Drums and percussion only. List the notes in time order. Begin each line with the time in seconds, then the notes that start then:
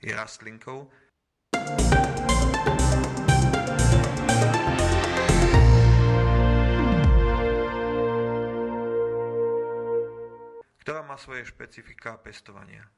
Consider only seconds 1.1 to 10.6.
1.53 kick, closed hi-hat, high bongo
1.67 closed hi-hat
1.78 open hi-hat, high bongo
1.92 cross-stick, cowbell, high conga
2.04 kick, closed hi-hat
2.17 closed hi-hat, high bongo
2.29 open hi-hat, cowbell
2.42 closed hi-hat, high bongo
2.54 kick, closed hi-hat
2.66 cross-stick, cowbell, high bongo, high conga
2.79 open hi-hat
2.92 closed hi-hat
3.04 kick, closed hi-hat, high bongo
3.17 closed hi-hat
3.28 open hi-hat, high bongo, high conga
3.42 closed hi-hat
3.53 kick, closed hi-hat, high bongo
3.67 closed hi-hat
3.79 open hi-hat
3.91 closed hi-hat, cowbell, high bongo, high conga
4.04 kick, closed hi-hat
4.17 closed hi-hat, high bongo
4.29 open hi-hat, cowbell
4.41 closed hi-hat, high bongo
4.54 kick, closed hi-hat
4.67 high conga
4.78 kick, open hi-hat, high bongo
4.92 closed hi-hat
5.04 kick, closed hi-hat, high bongo
5.17 kick, closed hi-hat
5.29 kick, open hi-hat, high bongo, high conga
5.42 kick, closed hi-hat
5.54 kick, crash
6.79 mid tom
6.92 floor tom
7.04 kick